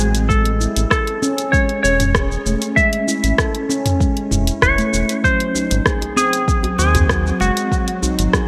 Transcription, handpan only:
0.00 G#3
0.30 G#3
0.61 E4
0.91 A4
1.22 C#4
1.53 G#3
1.84 C#5
2.15 G#4
2.46 A3
2.77 G#3
3.08 E4
3.39 A4
3.69 C#4
4.00 G#3
4.31 E4
4.62 E4
4.78 A3
4.93 E4
5.24 F#3
5.55 D#4
5.86 G#4
6.17 C4
6.48 C4
6.79 C5
7.09 F#4
7.41 G#3
7.72 F#3
8.03 D#4
8.33 G#4

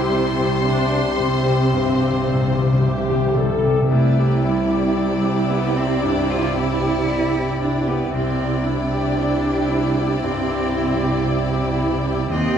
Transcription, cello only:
3.90 A3
4.44 G3
5.50 B3
5.77 C4
6.03 D4
6.30 F4
6.56 E4
7.62 D4
7.88 B3
8.13 C4
8.64 D4
10.22 C4
12.30 C4

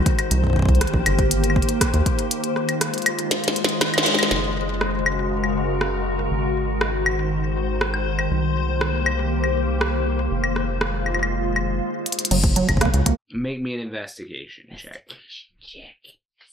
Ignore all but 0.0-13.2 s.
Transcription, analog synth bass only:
0.31 C2
0.69 C2
0.94 A#1
1.06 G1
1.94 D#2
4.31 F#1
6.31 G#1
8.31 C2
10.31 F1
12.31 F#1
12.69 F#1
12.94 C#2
13.06 C#2

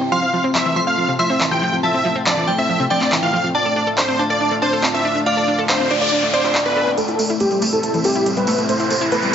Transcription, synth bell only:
0.12 C6
0.76 C6
1.19 C6
1.83 A5
2.48 G5
2.90 G5
3.55 A5
4.19 A5
4.62 A5
5.26 F5
5.91 D5
6.34 D5

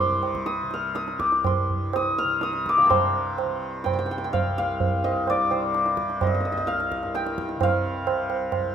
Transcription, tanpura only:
Already playing: C2 G2 C3
0.10 C3
0.63 C3
1.18 C2
1.73 G2
2.24 C3
2.78 C3
2.92 G2
3.44 C3
3.95 C3
4.47 C2
4.99 G2
5.51 C3
6.01 C3
6.53 C2
7.04 G2
7.56 C3
8.06 C3
8.55 C2

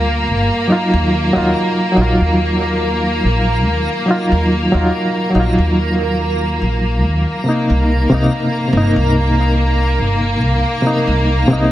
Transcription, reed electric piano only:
Already playing: G3 F4 A#4
0.67 F#3 D#4
0.72 F4
1.33 F#3 D#4
1.38 F4
1.92 F#3
1.96 D#4
2.01 F4
4.06 F#3 D#4
4.11 F4
4.72 F#3 D#4
4.77 F4
5.30 F#3
5.35 D#4
5.40 F4
7.44 C3 A#3
7.49 D#4
8.10 C3 A#3
8.14 D#4
8.68 C3
8.73 A#3
8.78 D#4
10.82 C3 A#3
10.87 D#4
11.48 C3 A#3
11.53 D#4

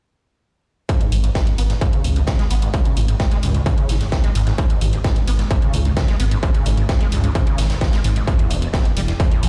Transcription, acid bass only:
0.89 G#2
1.00 G#2
1.12 G2
1.24 G#1
1.35 G#2
1.47 G2
1.58 B3
1.70 G#2
1.81 G#2
1.93 C#3
2.04 G2
2.16 G#1
2.27 G#2
2.39 G#3
2.50 B3
2.62 G#2
2.74 G#2
2.85 C#3
2.97 G2
3.08 G#1
3.20 G#2
3.31 G#3
3.43 G2
3.54 G#2
3.66 G#2
3.78 C#3
3.89 G2
4.01 G#1
4.12 G#2
4.24 G#3
4.35 G#2
4.47 G#2
4.58 G#2
4.70 G#2
4.81 G2
4.93 G#1
5.04 G#2
5.16 G2
5.27 B3
5.39 G#2
5.50 G#2
5.62 C#3
5.74 G2
5.85 G#1
5.97 G#2
6.08 G#3
6.20 B3
6.31 G#2
6.43 G#2
6.54 C#3
6.66 G2
6.77 G#1
6.89 G#2
7.01 G#3
7.12 G2
7.24 G#2
7.35 G#2
7.47 C#3
7.58 G2
7.70 G#1
7.81 G#2
7.93 G#3
8.04 G#2
8.16 G#2
8.27 E2
8.39 E2
8.50 D2
8.62 E1
8.74 E2
8.85 D2
8.97 G3
9.08 E2
9.20 E2
9.31 A2
9.43 D2

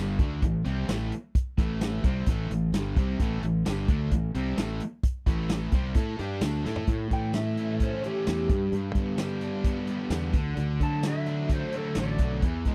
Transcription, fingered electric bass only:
Already playing: G1
0.19 D2
0.42 A1
0.66 C2
0.89 A1
1.58 A1
2.03 C2
2.27 A1
2.50 A1
2.72 G1
2.96 C2
3.20 A1
3.43 A1
3.66 G1
3.88 D2
4.11 A1
4.35 C2
4.58 A1
5.26 A1
5.72 C2
5.95 A2
6.19 G2
6.41 D2
6.66 A2
6.88 A2
7.11 A2
8.27 E2
8.49 G2
8.72 G2
8.95 G3
10.10 E2
10.33 D2
10.57 D2
10.80 D3
11.97 A1
12.19 B1
12.42 E2
12.66 E3

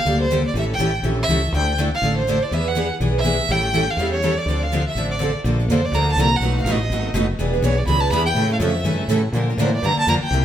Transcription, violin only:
Already playing: F5
0.21 C5
0.47 D5
0.59 E5
0.74 G5
1.23 E5
1.57 G5
1.95 F5
2.18 C5
2.43 D5
2.53 E5
2.68 F#5
3.19 E5
3.52 G5
3.91 F5
4.13 C#5
4.38 D5
4.63 F5
4.89 E5
5.11 D5
5.70 C5
5.85 D5
5.95 A#5
6.12 A5
6.23 A#5
6.36 F#5
6.61 F5
6.71 D#5
7.65 C#5
7.78 D5
7.88 B5
8.01 A5
8.13 B5
8.26 G5
8.53 F5
8.63 E5
9.63 C5
9.75 D5
9.85 A#5
9.99 A5
10.09 A#5
10.23 G5

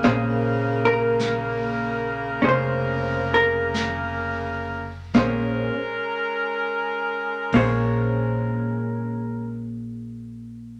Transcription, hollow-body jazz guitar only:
0.04 A#3 C#4 G#4 C5
0.85 A#4
2.42 C#4 G#4 C5
2.49 C5
3.34 A#4
5.15 A#3 C#4 G#4 C5
7.54 A#3 C#4 G#4 C5

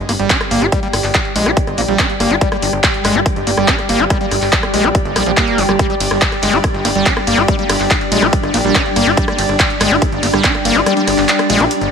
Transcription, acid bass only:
0.09 A#3
0.19 G3
0.30 D4
0.51 A#3
0.62 G4
0.72 G3
0.83 G3
1.36 G#3
1.46 G4
1.78 A#3
1.89 G3
1.99 D4
2.20 A#3
2.31 G4
2.41 G3
2.52 G3
3.05 G#3
3.15 G4
3.47 A#3
3.58 G3
3.68 D4
3.89 A#3
4.00 G4
4.10 G3
4.21 G3
4.74 G#3
4.84 G4
5.16 G3
5.27 F3
5.37 A#3
5.58 F3
5.69 G3
5.79 G3
5.90 G3
6.43 G#3
6.53 G4
6.85 A#3
6.96 G3
7.06 D4
7.27 A#3
7.38 G4
7.48 G3
7.59 G3
8.12 G#3
8.22 G4
8.54 A#3
8.65 G3
8.75 D4
8.96 A#3
9.07 G4
9.17 G3
9.28 G3
9.81 G#3
9.91 G4
10.23 A#3
10.34 G3
10.44 D4
10.65 A#3
10.76 G4
10.86 G3
10.97 G3
11.50 G#3
11.60 G4

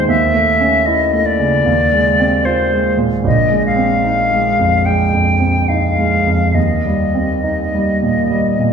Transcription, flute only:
0.08 E5
0.86 D#5
1.26 D5
2.45 C5
3.26 D#5
3.67 F5
4.86 G5
5.68 F5
6.55 D#5

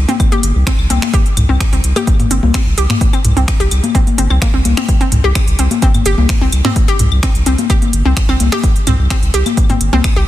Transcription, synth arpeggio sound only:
0.09 C4
0.32 G4
0.67 C4
0.90 C4
1.14 G4
1.49 C4
1.73 C4
1.96 G4
2.31 C4
2.54 C4
2.78 G4
3.13 C4
3.37 C4
3.60 G4
3.95 C4
4.18 C4
4.30 C4
4.42 A#3
4.54 C4
4.77 C4
5.01 C4
5.24 G4
5.59 C4
5.82 C4
6.06 G4
6.41 C4
6.65 C4
6.88 G4
7.23 C4
7.46 C4
7.70 G4
8.05 C4
8.29 C4
8.52 G4
8.87 C4
9.10 C4
9.34 G4
9.70 C4
9.93 C4
10.16 G4

